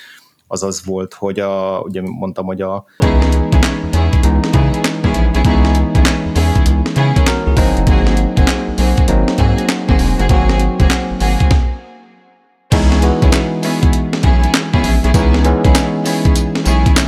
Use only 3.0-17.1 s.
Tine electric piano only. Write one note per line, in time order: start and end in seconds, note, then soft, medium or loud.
3.00 3.91 E3 medium
3.00 3.92 G#3 medium
3.00 3.92 B3 medium
3.00 3.92 D#4 medium
3.00 3.21 G#4 medium
3.00 3.21 B4 medium
4.23 5.13 E3 medium
4.23 5.13 G#3 medium
4.23 5.13 B3 medium
4.23 5.13 D#4 medium
5.45 6.34 E3 medium
5.45 6.34 G#3 medium
5.45 6.34 B3 medium
5.45 6.34 D#4 medium
7.17 7.26 A#4 medium
7.17 7.26 C#5 medium
7.27 7.46 F#4 medium
7.27 7.46 A#4 medium
7.47 7.76 E4 medium
7.47 7.76 G#4 medium
7.57 8.56 F#3 medium
7.57 8.56 A#3 medium
7.57 8.56 C4 medium
7.57 8.56 D#4 loud
9.08 9.97 F#3 medium
9.08 9.98 A#3 medium
9.08 9.98 C4 medium
9.08 9.98 D#4 medium
10.30 11.19 F#3 medium
10.30 11.19 A#3 medium
10.30 11.19 C4 medium
10.30 11.19 F#4 medium
12.72 12.97 E3 medium
12.72 12.97 G#3 medium
12.72 12.97 B3 medium
12.72 12.97 D#4 medium
13.02 13.91 E3 medium
13.02 13.92 G#3 medium
13.02 13.92 B3 medium
13.02 13.92 F#4 medium
15.14 15.39 E3 medium
15.14 15.39 G#3 medium
15.14 15.39 B3 medium
15.14 15.40 D#4 medium
15.45 16.34 E3 medium
15.45 16.34 G#3 medium
15.45 16.34 B3 medium
15.45 16.34 C#4 loud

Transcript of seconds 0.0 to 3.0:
az az volt, hogy a, ugye mondtam, hogy a